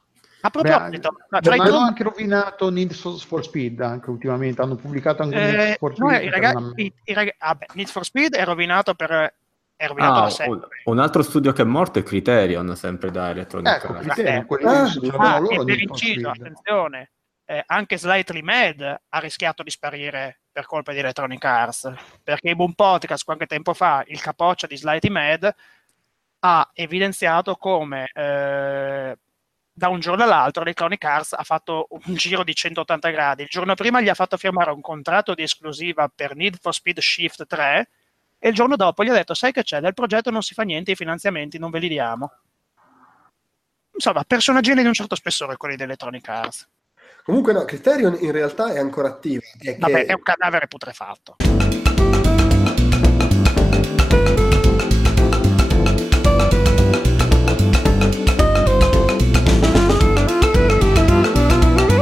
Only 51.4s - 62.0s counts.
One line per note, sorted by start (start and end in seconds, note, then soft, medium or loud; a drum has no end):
51.43 51.68 G1 loud
51.43 51.94 F3 medium
51.43 51.94 A3 medium
51.43 51.94 B3 medium
51.43 51.94 D4 medium
51.43 51.94 E4 medium
51.43 kick medium
51.43 ride medium
51.60 cross-stick medium
51.72 ride medium
51.85 kick medium
51.85 cross-stick medium
51.85 ride medium
51.97 52.21 G1 medium
51.97 52.48 F3 medium
51.97 52.48 A3 medium
51.97 52.48 B3 medium
51.97 52.48 D4 medium
51.97 52.48 E4 medium
51.97 52.23 G4 medium
51.97 kick loud
51.97 ride medium
52.13 cross-stick medium
52.24 52.48 G1 medium
52.24 52.74 E4 medium
52.24 ride medium
52.38 kick medium
52.38 cross-stick medium
52.38 ride medium
52.50 52.64 G2 medium
52.50 53.01 F3 medium
52.50 53.01 A3 medium
52.50 53.01 B3 medium
52.50 53.01 D4 medium
52.50 53.01 F4 medium
52.50 kick medium
52.50 ride medium
52.66 cross-stick medium
52.77 53.25 B1 medium
52.77 ride medium
52.92 kick medium
52.92 cross-stick medium
52.92 ride medium
53.03 53.54 F3 medium
53.03 53.54 A3 medium
53.03 53.54 B3 medium
53.03 53.54 D4 medium
53.03 53.54 E4 medium
53.03 kick loud
53.03 ride medium
53.21 cross-stick medium
53.31 53.44 G2 medium
53.31 ride medium
53.45 kick medium
53.45 cross-stick medium
53.45 ride medium
53.56 53.81 G1 medium
53.56 54.07 D#3 loud
53.56 54.08 A3 medium
53.56 54.07 C4 medium
53.56 54.08 D4 medium
53.56 54.08 G4 loud
53.56 kick medium
53.56 ride medium
53.73 cross-stick medium
53.84 ride medium
53.98 kick medium
53.98 cross-stick medium
53.98 ride medium
54.10 54.35 G1 medium
54.10 54.61 D#3 medium
54.10 54.61 A3 medium
54.10 54.61 C4 medium
54.10 54.61 D4 medium
54.10 54.61 F4 medium
54.10 54.36 B4 medium
54.10 kick loud
54.10 ride medium
54.26 cross-stick medium
54.37 54.61 G1 medium
54.37 54.87 A4 medium
54.37 ride medium
54.51 kick medium
54.51 cross-stick medium
54.51 ride medium
54.63 54.77 G1 medium
54.63 55.15 F3 medium
54.63 55.14 A3 medium
54.63 55.15 C4 medium
54.63 55.15 E4 medium
54.63 55.15 G4 medium
54.63 kick medium
54.63 ride medium
54.80 cross-stick medium
54.91 55.38 A1 medium
54.91 ride medium
55.05 kick medium
55.05 cross-stick medium
55.05 ride medium
55.17 55.68 F3 medium
55.17 55.68 A3 medium
55.17 55.68 C4 medium
55.17 55.68 E4 medium
55.17 55.68 G4 medium
55.17 kick loud
55.17 ride medium
55.33 cross-stick medium
55.44 55.57 G2 medium
55.44 ride medium
55.58 kick medium
55.58 cross-stick medium
55.58 ride medium
55.70 55.95 G1 loud
55.70 56.22 F3 medium
55.70 56.22 B3 medium
55.70 56.22 D4 medium
55.70 56.22 E4 medium
55.70 56.22 A4 medium
55.70 kick medium
55.70 ride medium
55.86 cross-stick medium
55.98 ride medium
56.12 kick medium
56.12 cross-stick medium
56.12 ride medium
56.24 56.48 G1 medium
56.24 56.75 F3 medium
56.24 56.75 B3 medium
56.24 56.76 D4 medium
56.24 56.75 E4 medium
56.24 56.75 B4 medium
56.24 56.50 D5 medium
56.24 kick loud
56.24 ride medium
56.40 cross-stick medium
56.51 56.75 G1 loud
56.51 57.02 B4 medium
56.51 ride medium
56.66 kick medium
56.66 cross-stick medium
56.66 ride medium
56.78 56.91 G2 medium
56.78 57.29 F3 medium
56.78 57.29 B3 medium
56.78 57.29 D4 medium
56.78 57.29 E4 medium
56.78 57.29 G4 medium
56.78 kick medium
56.78 ride medium
56.94 cross-stick medium
57.05 57.53 B1 medium
57.05 ride medium
57.19 kick medium
57.19 cross-stick medium
57.19 ride medium
57.31 57.82 F3 medium
57.31 57.82 B3 medium
57.31 57.82 D4 medium
57.31 57.82 E4 medium
57.31 57.82 A4 medium
57.31 kick loud
57.31 ride medium
57.48 cross-stick medium
57.59 57.72 G2 medium
57.59 ride medium
57.73 kick medium
57.73 cross-stick medium
57.73 ride medium
57.85 58.09 G1 loud
57.85 58.36 G3 medium
57.85 58.36 C4 medium
57.85 58.36 D4 medium
57.85 58.36 D#4 medium
57.85 58.36 A4 loud
57.85 kick medium
57.85 ride medium
58.01 cross-stick medium
58.12 ride medium
58.27 kick medium
58.27 cross-stick medium
58.27 ride medium
58.39 58.63 G1 medium
58.39 58.90 G3 medium
58.39 58.90 C4 medium
58.39 58.90 D4 medium
58.39 58.90 D#4 medium
58.39 58.90 F4 medium
58.39 58.68 D#5 medium
58.39 kick loud
58.39 ride medium
58.55 cross-stick medium
58.66 58.90 G1 medium
58.66 59.20 C5 medium
58.66 ride medium
58.81 kick medium
58.81 cross-stick medium
58.81 ride medium
58.92 59.06 G1 medium
58.92 59.44 G3 medium
58.92 59.44 C4 medium
58.92 59.44 E4 medium
58.92 59.44 F4 medium
58.92 59.44 A4 medium
58.92 kick medium
58.92 ride medium
59.09 cross-stick medium
59.19 59.44 B1 medium
59.19 ride medium
59.34 kick medium
59.34 cross-stick medium
59.34 ride medium
59.46 59.71 A1 medium
59.46 59.97 G3 medium
59.46 59.97 C4 medium
59.46 59.97 E4 medium
59.46 59.97 F4 medium
59.46 59.97 A4 medium
59.46 kick loud
59.46 snare medium
59.63 59.75 E4 medium
59.63 snare medium
59.74 59.98 G1 medium
59.74 59.90 F4 medium
59.74 snare medium
59.89 60.02 G#4 medium
59.89 snare medium
60.00 60.25 G1 medium
60.00 60.51 F3 medium
60.00 60.51 B3 medium
60.00 60.51 D4 medium
60.00 60.51 E4 medium
60.00 60.51 A4 medium
60.00 60.18 A4 medium
60.00 62.02 B4 medium
60.00 62.02 E5 medium
60.00 62.02 A5 medium
60.00 62.02 E6 medium
60.00 kick medium
60.00 ride medium
60.17 60.29 D4 medium
60.17 cross-stick medium
60.28 60.44 F4 medium
60.28 ride medium
60.42 60.57 A4 medium
60.42 kick medium
60.42 cross-stick medium
60.42 ride medium
60.54 60.78 G1 medium
60.54 61.05 F3 medium
60.54 61.05 B3 medium
60.54 61.05 D4 medium
60.54 61.05 E4 medium
60.54 61.05 A4 medium
60.54 60.70 B4 loud
60.54 kick loud
60.54 ride medium
60.69 60.83 A4 medium
60.69 cross-stick medium
60.81 61.05 G1 loud
60.81 60.98 G4 medium
60.81 ride medium
60.96 61.10 E4 medium
60.96 kick medium
60.96 cross-stick medium
60.96 ride medium
61.08 61.21 G2 medium
61.08 61.59 F3 medium
61.08 61.59 B3 medium
61.08 61.59 D4 medium
61.08 61.59 E4 medium
61.08 61.25 F4 loud
61.08 61.59 G4 medium
61.08 kick medium
61.08 ride medium
61.23 61.36 A3 medium
61.23 cross-stick medium
61.35 61.83 B1 medium
61.35 61.52 D4 medium
61.35 ride medium
61.50 61.65 F4 medium
61.50 kick medium
61.50 cross-stick medium
61.50 ride medium
61.61 62.02 F3 medium
61.61 62.02 B3 medium
61.61 62.02 D4 medium
61.61 62.02 E4 medium
61.61 61.78 E4 medium
61.61 62.02 B4 medium
61.61 kick loud
61.61 ride medium
61.77 61.91 G4 medium
61.77 cross-stick medium
61.89 62.02 G2 medium
61.89 62.00 B4 medium
61.89 ride medium
61.99 62.02 D5 loud